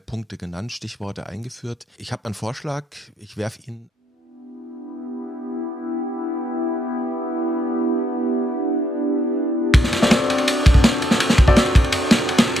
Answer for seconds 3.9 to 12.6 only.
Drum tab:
RD |----------------|----------------|----------------|----------------|
SD |----------------|----------------|----------------|----------------|
BD |----------------|----------------|----------------|----------------|

RD |x-x-x-xxx-x-xxx-|x-x-xxxxx-x-xx-x|
SD |-oooo-------o--o|-o--o-----o--o--|
BD |o---------oo----|--oo--o---------|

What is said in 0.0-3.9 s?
Punkte genannt, Stichworte eingeführt. Ich habe einen Vorschlag, ich werfe Ihnen